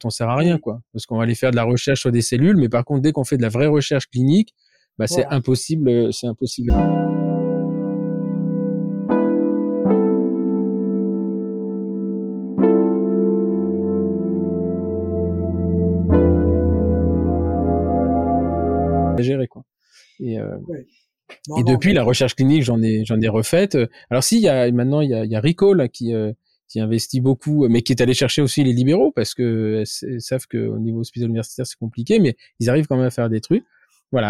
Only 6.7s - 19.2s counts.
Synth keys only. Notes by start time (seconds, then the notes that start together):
6.74 E3 G3 C4 D4
6.79 B4
9.09 G#3 B3 D4 E4 B4
9.85 G3 B3 C4
9.89 E4 A4
12.58 G3 C4 E4 F4
12.63 A4
16.09 E2 G#3 C4 D4
16.13 F4 B4